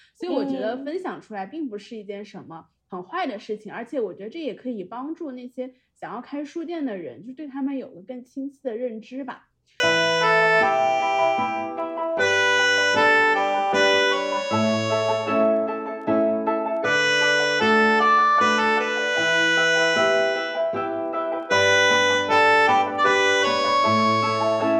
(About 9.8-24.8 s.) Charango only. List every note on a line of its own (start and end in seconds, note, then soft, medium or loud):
9.81 10.19 E4 medium
9.81 10.20 E5 medium
9.81 10.19 G5 soft
9.81 10.20 B5 medium
10.20 10.40 E4 medium
10.20 10.40 E5 medium
10.20 10.40 G5 soft
10.20 10.40 B5 medium
10.42 10.61 E4 soft
10.42 10.60 E5 soft
10.61 10.99 E4 medium
10.61 11.00 G4 medium
10.61 10.99 E5 medium
10.61 10.98 G5 medium
10.61 11.00 B5 medium
11.00 11.19 E4 soft
11.00 11.18 E5 medium
11.00 11.19 G5 soft
11.00 11.17 B5 medium
11.18 11.37 E4 soft
11.18 11.37 E5 soft
11.18 11.37 B5 soft
11.37 11.76 E4 medium
11.37 11.77 E5 medium
11.37 11.76 G5 medium
11.37 11.77 B5 medium
11.77 11.97 E4 medium
11.77 11.97 E5 medium
11.77 11.96 G5 medium
11.77 11.96 B5 medium
11.97 12.17 E4 soft
11.97 12.17 E5 soft
11.97 12.16 B5 soft
12.17 12.56 G4 medium
12.17 12.56 B4 medium
12.17 12.56 D5 medium
12.17 12.55 G5 medium
12.17 12.56 B5 medium
12.57 12.76 B4 medium
12.57 12.76 D5 medium
12.57 12.76 G5 soft
12.57 12.76 B5 medium
12.77 12.95 B4 soft
12.77 12.95 D5 soft
12.77 12.95 B5 soft
12.95 13.34 B4 soft
12.95 13.34 D5 medium
12.95 13.33 G5 soft
12.95 13.34 B5 medium
13.35 13.53 B4 medium
13.35 13.54 D5 medium
13.35 13.53 G5 soft
13.35 13.53 B5 medium
13.54 13.72 B4 soft
13.54 13.71 D5 soft
13.54 13.72 B5 soft
13.72 14.11 G4 medium
13.72 14.11 B4 medium
13.72 14.11 D5 medium
13.72 14.10 G5 medium
13.72 14.11 B5 medium
14.11 14.31 B4 soft
14.11 14.31 D5 medium
14.11 14.30 G5 soft
14.11 14.31 B5 medium
14.32 14.51 B4 soft
14.32 14.51 D5 soft
14.32 14.50 B5 soft
14.50 14.89 E4 medium
14.50 14.90 A4 medium
14.50 14.88 E5 medium
14.50 14.90 A5 medium
14.90 15.09 E4 medium
14.90 15.09 A4 medium
14.90 15.08 E5 medium
14.90 15.07 A5 medium
15.08 15.26 E4 soft
15.08 15.26 A4 soft
15.08 15.26 A5 medium
15.26 15.66 E4 medium
15.26 15.66 A4 medium
15.26 15.66 C#5 medium
15.26 15.66 E5 medium
15.26 15.66 A5 medium
15.67 15.86 E4 medium
15.67 15.86 A4 medium
15.67 15.86 E5 medium
15.67 15.85 A5 medium
15.86 16.06 E4 soft
15.86 16.06 A4 soft
15.86 16.05 A5 soft
16.07 16.45 E4 medium
16.07 16.45 A4 medium
16.07 16.45 E5 medium
16.07 16.45 A5 medium
16.46 16.65 E4 medium
16.46 16.65 A4 medium
16.46 16.65 E5 medium
16.46 16.64 A5 medium
16.65 16.85 E4 soft
16.65 16.81 A4 soft
16.65 16.83 A5 soft
16.82 17.20 A4 medium
16.82 17.21 D5 medium
16.82 17.21 F#5 medium
17.21 17.41 A4 medium
17.21 17.40 D5 medium
17.21 17.39 F#5 medium
17.40 17.59 D5 soft
17.40 17.60 F#5 soft
17.59 17.98 A4 medium
17.59 17.98 D5 medium
17.59 17.99 F#5 medium
17.99 18.19 A4 medium
17.99 18.18 D5 medium
17.99 18.17 F#5 medium
18.18 18.36 D5 soft
18.18 18.36 F#5 soft
18.37 18.74 A4 medium
18.37 18.75 D5 medium
18.37 18.76 F#5 medium
18.75 18.96 A4 soft
18.75 18.97 D5 medium
18.75 18.96 F#5 medium
18.97 19.16 D5 soft
18.97 19.17 F#5 soft
19.15 19.55 E4 medium
19.15 19.55 B4 medium
19.15 19.55 E5 medium
19.15 19.56 G5 medium
19.56 19.76 E4 medium
19.56 19.76 B4 medium
19.56 19.75 E5 medium
19.56 19.74 G5 medium
19.76 19.95 E4 soft
19.76 19.96 B4 soft
19.76 19.95 G5 medium
19.96 20.34 E4 medium
19.96 20.34 G4 medium
19.96 20.34 B4 medium
19.96 20.33 E5 medium
19.96 20.35 G5 medium
20.35 20.54 E4 medium
20.35 20.54 B4 medium
20.35 20.54 E5 medium
20.35 20.53 G5 medium
20.55 20.74 E4 soft
20.55 20.74 B4 soft
20.55 20.73 G5 soft
20.75 21.13 E4 medium
20.75 21.13 B4 medium
20.75 21.12 E5 medium
20.75 21.13 G5 medium
21.13 21.32 E4 medium
21.13 21.32 B4 medium
21.13 21.32 E5 medium
21.13 21.31 G5 medium
21.32 21.50 E4 soft
21.32 21.50 B4 soft
21.32 21.50 G5 soft
21.50 21.89 G4 medium
21.50 21.90 B4 medium
21.50 21.90 D5 medium
21.50 21.89 G5 medium
21.50 21.90 B5 medium
21.90 22.10 B4 medium
21.90 22.10 D5 medium
21.90 22.09 G5 medium
21.90 22.09 B5 medium
22.10 22.29 B4 soft
22.10 22.29 D5 soft
22.10 22.29 B5 medium
22.30 22.67 B4 medium
22.30 22.68 D5 medium
22.30 22.67 G5 medium
22.30 22.67 B5 medium
22.68 22.86 B4 medium
22.68 22.86 D5 medium
22.68 22.87 G5 medium
22.68 22.85 B5 medium
22.86 23.03 B4 soft
22.86 23.04 D5 soft
22.86 23.04 B5 soft
23.04 23.44 G4 medium
23.04 23.42 B4 medium
23.04 23.43 D5 medium
23.04 23.42 G5 medium
23.04 23.44 B5 medium
23.43 23.63 B4 medium
23.43 23.63 D5 medium
23.43 23.63 G5 medium
23.43 23.63 B5 medium
23.64 23.83 B4 soft
23.64 23.83 D5 soft
23.64 23.83 B5 medium
23.83 24.21 E4 medium
23.83 24.21 A4 medium
23.83 24.21 E5 medium
23.83 24.22 A5 medium
24.22 24.41 E4 medium
24.22 24.40 A4 medium
24.22 24.41 E5 medium
24.22 24.39 A5 medium
24.40 24.59 E4 soft
24.40 24.59 A4 soft
24.40 24.60 A5 medium
24.59 24.79 E4 medium
24.59 24.79 A4 medium
24.59 24.79 C#5 medium
24.59 24.79 E5 medium
24.59 24.79 A5 medium